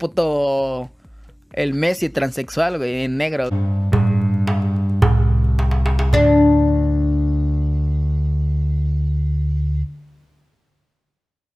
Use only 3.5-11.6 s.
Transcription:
Already playing: G2 C4
3.92 G2, darbuka dum
4.07 darbuka ka
4.21 darbuka ka
4.34 darbuka ka
4.47 darbuka tek
4.62 darbuka ka
4.76 darbuka ka
4.90 darbuka ka
5.02 C2, darbuka dum
5.44 darbuka ka
5.59 darbuka tek
5.71 darbuka ka
5.86 darbuka tek
5.99 darbuka ka
6.13 D2 D4, darbuka dum

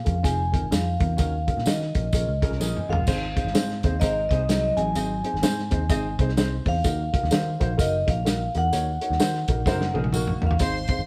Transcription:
Already playing: F5
0.05 F2 A#3 C#4 F4 G#4, kick, closed hi-hat
0.23 F1 C4 D#4 F4 G#4 G#5, kick, closed hi-hat, tambourine
0.52 C4 D#4 F4 A#4, kick, closed hi-hat
0.62 G#1
0.71 F2 C4 D#4 F4 G#4 F5, snare, closed hi-hat, tambourine
0.99 E2 C4 D#4 F4 A#4, kick, closed hi-hat
1.17 D#2 C#4 D#4 F#4 A#4 F5, kick, closed hi-hat, tambourine
1.47 C#4 D#4 F#4 A#4, kick, closed hi-hat
1.57 A#2, snare
1.65 D#3 C#4 D#4 F#4 A#4 D#5, snare, closed hi-hat, tambourine
1.82 snare
1.94 A#1 C#4 D#4 F#4 A#4, kick, closed hi-hat
2.13 A#1 C#4 F4 G#4 A#4, kick, closed hi-hat, tambourine
2.28 C#2
2.42 C#4 F4 G#4 A#4 A#5, kick, closed hi-hat
2.51 C2, snare
2.60 A#1 C4 C#4 F4 G#4 A#4 G#5, snare, tambourine
2.77 mid tom
2.89 G#1 G#3 C#4 F4 G#4 A#4 F5 F#5, floor tom
2.98 A#1
3.07 G#1 C4 D#4 G#4 C5, kick, crash, tambourine
3.36 C4 D#4 G#4 C5, kick, closed hi-hat
3.45 G#1, snare
3.54 G#2 C4 D#4 G#4 C5, snare, closed hi-hat, tambourine
3.70 snare
3.83 D#2 C4 D#4 G#4 C5, kick, closed hi-hat
4.00 G#1 C4 D#4 G#4 A#4 C5 D#5, kick, closed hi-hat, tambourine
4.29 C2 C4 D#4 G#4 C5 D#5, kick, closed hi-hat
4.49 F#3 C4 D#4 G#4 C5, snare, closed hi-hat, tambourine
4.77 A1 C4 D#4 G#4 D#5 G#5, closed hi-hat
4.95 G#1 C4 D#4 G#4 D#5, closed hi-hat, tambourine
5.24 C4 D#4 G#4 C5, closed hi-hat
5.34 G#1, snare
5.42 G#2 C4 D#4 G#4 C5, snare, closed hi-hat, tambourine
5.59 snare
5.71 D#2 C4 D#4 G#4 C5, kick, closed hi-hat
5.90 G#1 C4 D#4 G#4 D#5, kick, closed hi-hat, tambourine
6.19 C2 C4 D#4 G#4 C5, kick, closed hi-hat
6.29 snare
6.37 C4 D#4 G#4 C5, snare, closed hi-hat, tambourine
6.66 E2 C4 D#4 G#4 C5 F5, kick, open hi-hat
6.84 D#2 A#3 D#4 F#4 A#4, kick, closed hi-hat, tambourine
7.13 A#3 D#4 F#4 A#4, kick, closed hi-hat
7.24 D#2, snare
7.31 D#3 A#3 D#4 F#4 C5, snare, closed hi-hat, tambourine
7.60 A#1 A#3 D#4 F#4 C5, kick, closed hi-hat
7.77 F#1 A#3 D#4 F#4 A#4 D#5, kick, closed hi-hat, tambourine
8.07 A#1 A#3 D#4 F#4 A#4 F5, kick, closed hi-hat
8.25 A#3 D#4 F#4 A#4, snare, closed hi-hat, tambourine
8.55 E2 A#3 D#4 F#4 A#4 F#5, closed hi-hat
8.72 D#2 A#3 D#4 F#4 C#5, closed hi-hat, tambourine
9.01 A#3 D#4 F#4 C#5, closed hi-hat
9.10 D#2, snare
9.19 D#3 A#3 D#4 F#4 C5, snare, closed hi-hat, tambourine
9.34 snare
9.48 A#1 A#3 D#4 F#4 A#4, kick, closed hi-hat
9.66 F#1 A#3 C#4 D#4 F#4 A#4 C5, kick, snare, tambourine
9.81 snare
9.94 A#1 A#3 C4 D#4 F#4 G#4 A#4, high tom
10.04 high tom
10.13 A#3 D#4 F#4 A#4, mid tom, tambourine
10.27 mid tom
10.42 A1 A#3 D#4 F#4 A#4, floor tom
10.47 F5, floor tom
10.59 G#1 C4 D#4 G#4 C5 C6, kick, closed hi-hat, tambourine
10.88 C4 D#4 G#4 C5, kick, closed hi-hat
10.99 G#1

